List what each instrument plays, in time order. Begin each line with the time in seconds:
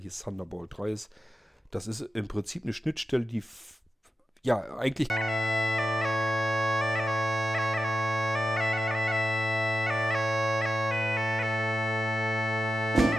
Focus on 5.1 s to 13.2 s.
Already playing: bagpipes A2 A3
5.17 bagpipes B5
5.21 bagpipes F#5
5.28 bagpipes E5
5.78 bagpipes D5
6.01 bagpipes C#5 E5
6.81 bagpipes D5
6.95 bagpipes E5
7.00 bagpipes D5
7.07 bagpipes C#5
7.55 bagpipes C#5 E5
7.74 bagpipes D5 E5
7.84 bagpipes C#5
8.35 bagpipes D5
8.57 bagpipes E5 F#5
8.73 bagpipes F#5
8.78 bagpipes E5
8.88 bagpipes D5 F#5
8.95 bagpipes E5
9.08 bagpipes E5 F#5
9.87 bagpipes D5 F#5
10.11 bagpipes E5
10.15 bagpipes C#5
10.61 bagpipes E5
10.65 bagpipes C#5
10.91 bagpipes B4
11.17 bagpipes A4
11.39 bagpipes A4 B4
12.98 bagpipes D5, concert bass drum, snare
13.12 bagpipes E5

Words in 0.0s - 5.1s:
hier Thunderbolt 3 ist. Das ist im Prinzip eine Schnittstelle, die ja, eigentlich